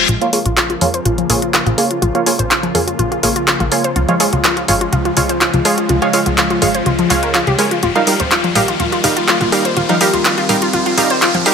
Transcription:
0.09 A#1 C#3 F3 A#3 F4, closed hi-hat, riser
0.21 A#3 F4 C#5 F5, closed hi-hat
0.33 A#3 F4 G#4 C#5 F5, open hi-hat
0.46 A#1 F4, closed hi-hat
0.57 F4, clap, closed hi-hat
0.70 F4, closed hi-hat
0.81 F2 A#3 F4 G#4 C#5 F5, open hi-hat
0.94 C5, closed hi-hat
1.05 A#1 F4, closed hi-hat
1.18 F3, closed hi-hat
1.30 A#1 A#3 F4 G#4 C#5 F5, open hi-hat
1.42 F4, closed hi-hat
1.54 F4, clap, closed hi-hat
1.67 A#1 F4, closed hi-hat
1.78 A#3 F4 G#4 C#5 F5, open hi-hat
1.91 F4, closed hi-hat
2.02 A#1 F4, closed hi-hat
2.15 A#3 F4 C#5 F5, closed hi-hat
2.26 A#3 F4 G#4 C#5 F5, open hi-hat
2.39 A#1 C5, closed hi-hat
2.50 F4, clap, closed hi-hat
2.63 F3, closed hi-hat
2.75 F2 A#3 F4 G#4 C#5 F5, open hi-hat
2.87 F4, closed hi-hat
2.99 A#1 F4, closed hi-hat
3.12 F4, closed hi-hat
3.23 A#1 A#3 F4 G#4 C#5 F5, open hi-hat
3.36 F4, closed hi-hat
3.47 F4, clap, closed hi-hat
3.60 A#1 F4, closed hi-hat
3.72 A#3 F4 G#4 C#5 F5, open hi-hat
3.84 C5, closed hi-hat
3.96 C#2 F3 G#3 F4, closed hi-hat
4.09 F3 G#3 F4 C#5 F5, closed hi-hat
4.20 G#3 F4 G#4 C#5 F5, open hi-hat
4.33 C#2 F4, closed hi-hat
4.44 F4, clap, closed hi-hat
4.57 F4, closed hi-hat
4.68 G#1 G#3 F4 G#4 C#5 F5, open hi-hat
4.81 F4, closed hi-hat
4.93 C#2 F4, closed hi-hat
5.05 F4, closed hi-hat
5.17 C#2 G#3 F4 G#4 C#5 F5, open hi-hat
5.29 C5, closed hi-hat
5.41 F4, clap, closed hi-hat
5.54 C#2 F3, closed hi-hat
5.65 G#3 F4 G#4 C#5 F5, open hi-hat
5.78 F4, closed hi-hat
5.89 C#2 F4, closed hi-hat
6.02 G#3 F4 C#5 F5, closed hi-hat
6.13 G#3 F4 G#4 C#5 F5, open hi-hat
6.26 C#2 F4, closed hi-hat
6.38 F4, clap, closed hi-hat
6.50 F4, closed hi-hat
6.62 G#1 G#3 F4 G#4 C#5 F5, open hi-hat
6.75 C5, closed hi-hat
6.86 C#2 F4, closed hi-hat
6.99 F3, closed hi-hat
7.10 C#2 G#3 F4 C#5 F5, clap, open hi-hat
7.23 A#4, closed hi-hat
7.34 F4, clap, closed hi-hat
7.47 C#2 G4, closed hi-hat
7.59 G#3 F4 A#4 C#5 G#5, open hi-hat
7.71 F4, closed hi-hat
7.83 D#1 D#3 G3 A#3 F4, closed hi-hat
7.96 G3 D#4 F4 A#4 F5, closed hi-hat
8.07 G3 D#4 G4 A#4 F5, open hi-hat
8.20 D#1 C5, closed hi-hat
8.31 F4, clap, closed hi-hat
8.44 F3, closed hi-hat
8.55 A#1 G3 D#4 G4 A#4 F5, open hi-hat
8.68 F4, closed hi-hat
8.80 D#1 F4, closed hi-hat
8.92 F4, closed hi-hat
9.04 D#1 G3 D#4 G4 A#4 F5, open hi-hat
9.17 F4, closed hi-hat
9.28 F4, clap, closed hi-hat
9.41 D#1 F4, closed hi-hat
9.52 G3 D#4 G4 A#4 F5, open hi-hat
9.65 C5, closed hi-hat
9.77 D#1 C4 F4, closed hi-hat
9.89 F3 G3 D#4 A#4 F5, closed hi-hat
10.01 G3 D#4 G4 A#4 F5, open hi-hat
10.13 D#1 F4, closed hi-hat
10.25 F4, clap, closed hi-hat
10.38 F4, closed hi-hat
10.49 A#1 G3 D#4 G4 A#4 F5, open hi-hat
10.62 F4, closed hi-hat
10.73 D#1 F4, closed hi-hat
10.86 F4, closed hi-hat
10.98 D#1 G3 D#4 G4 A#4 F5, open hi-hat
11.10 C5, closed hi-hat
11.22 F4, clap, closed hi-hat
11.34 D#1 F3, closed hi-hat
11.46 G3 D#4 G4 A#4 F5, open hi-hat

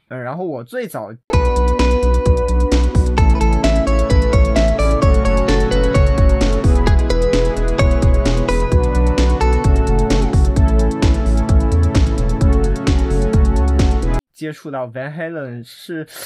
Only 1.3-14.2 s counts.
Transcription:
1.33 B1 B3 D4 F#4 B4, kick, closed hi-hat
1.45 closed hi-hat
1.56 B1, closed hi-hat
1.68 closed hi-hat
1.79 B1 B4, snare, closed hi-hat
1.91 closed hi-hat
2.02 B1, closed hi-hat
2.14 closed hi-hat
2.26 B1, kick, closed hi-hat
2.37 closed hi-hat
2.48 B1, closed hi-hat
2.60 closed hi-hat
2.72 B1, snare, closed hi-hat
2.83 closed hi-hat
2.95 B1, kick, open hi-hat
3.06 closed hi-hat
3.18 A1 A2 C#3 E3 A3 C#4 E4 A4, kick, closed hi-hat
3.30 closed hi-hat
3.35 B4
3.41 A1 A4, closed hi-hat
3.53 closed hi-hat
3.64 A1 E5, snare, closed hi-hat
3.76 closed hi-hat
3.87 A1 C#5, closed hi-hat
3.99 closed hi-hat
4.10 A1 B4, kick, closed hi-hat
4.22 closed hi-hat
4.33 A1 C#5, kick, closed hi-hat
4.45 closed hi-hat
4.56 A1 E5, snare, closed hi-hat
4.68 closed hi-hat
4.79 A1 D5, open hi-hat
4.91 closed hi-hat
5.02 F#1 C#3 F#3 A3 C#4 F#4 A4 C#5, kick, closed hi-hat
5.14 closed hi-hat
5.25 F#1 C#5, closed hi-hat
5.37 closed hi-hat
5.48 F#1 A4, snare, closed hi-hat
5.60 closed hi-hat
5.71 F#1 B4, closed hi-hat
5.84 closed hi-hat
5.94 F#1 C#5, kick, closed hi-hat
6.07 closed hi-hat
6.18 F#1, kick, closed hi-hat
6.29 closed hi-hat
6.41 F#1, snare, closed hi-hat
6.53 closed hi-hat
6.64 E1 B2 E3 G#3 B3 E4 G#4 B4, kick, open hi-hat
6.75 closed hi-hat
6.87 G#4, kick, closed hi-hat
6.99 closed hi-hat
7.10 E1 B4, closed hi-hat
7.22 closed hi-hat
7.33 E1, snare, closed hi-hat
7.45 closed hi-hat
7.56 E1, closed hi-hat
7.68 closed hi-hat
7.79 E1 C#5, kick, closed hi-hat
7.91 closed hi-hat
8.02 E1, kick, closed hi-hat
8.14 closed hi-hat
8.25 E1, snare, closed hi-hat
8.37 closed hi-hat
8.49 E1 B4, open hi-hat
8.60 closed hi-hat
8.72 B1 D3 F#3 B3 D4 F#4 B4, kick, closed hi-hat
8.84 closed hi-hat
8.95 B1, closed hi-hat
9.07 closed hi-hat
9.18 B1, snare, closed hi-hat
9.30 closed hi-hat
9.41 B1 A4, closed hi-hat
9.53 closed hi-hat
9.64 F#1 A2 C#3 F#3 A3 C#4 F#4 A4, kick, closed hi-hat
9.76 closed hi-hat
9.87 F#1, closed hi-hat
9.99 closed hi-hat
10.10 F#1, snare, closed hi-hat
10.22 closed hi-hat
10.33 F#1, kick, open hi-hat
10.45 closed hi-hat
10.56 A1 A2 C#3 E3 A3 C#4 E4 A4, kick, closed hi-hat
10.68 closed hi-hat
10.79 closed hi-hat
10.91 closed hi-hat
11.02 A1, kick, snare, closed hi-hat
11.14 closed hi-hat
11.25 A1, open hi-hat
11.37 closed hi-hat
11.49 A1, kick, closed hi-hat
11.60 closed hi-hat
11.72 E2, closed hi-hat
11.83 closed hi-hat
11.95 A1, kick, snare, closed hi-hat
12.07 closed hi-hat
12.18 E1, closed hi-hat
12.29 closed hi-hat
12.41 F#1 F#3 A3 C#4 F#4 A4, kick, closed hi-hat
12.53 closed hi-hat
12.64 closed hi-hat
12.76 closed hi-hat
12.87 F#1, kick, snare, closed hi-hat
12.99 closed hi-hat
13.10 F#1, open hi-hat
13.22 closed hi-hat
13.33 F#1, kick, closed hi-hat
13.45 closed hi-hat
13.56 C#2, closed hi-hat
13.68 closed hi-hat
13.79 F#1, kick, snare, closed hi-hat
13.91 closed hi-hat
14.02 E1 B2 E3 G#3 B3 E4 G#4 B4, closed hi-hat
14.14 closed hi-hat

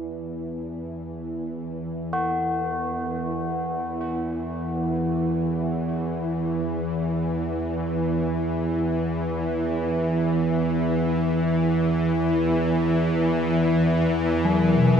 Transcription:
Already playing: E2 E3 D4 E4
2.13 F#4
14.44 B2 F#3

